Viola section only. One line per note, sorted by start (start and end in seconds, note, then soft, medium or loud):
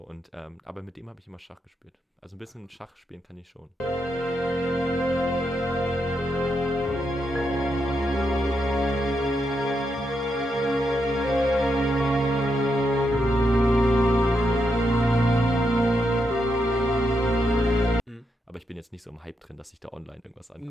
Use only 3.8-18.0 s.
3.82 6.93 C4 soft
3.82 6.93 C5 soft
6.97 10.03 C#4 soft
6.97 10.03 A#4 soft
10.06 13.14 C#4 soft
10.06 13.14 A#4 soft
13.18 16.26 C4 soft
13.18 16.26 A#4 soft
16.31 18.00 C4 soft
16.31 18.00 A#4 soft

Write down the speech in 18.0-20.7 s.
Mhm. Aber ich bin jetzt nicht so im Hype drin, dass ich da online irgendwas angucke.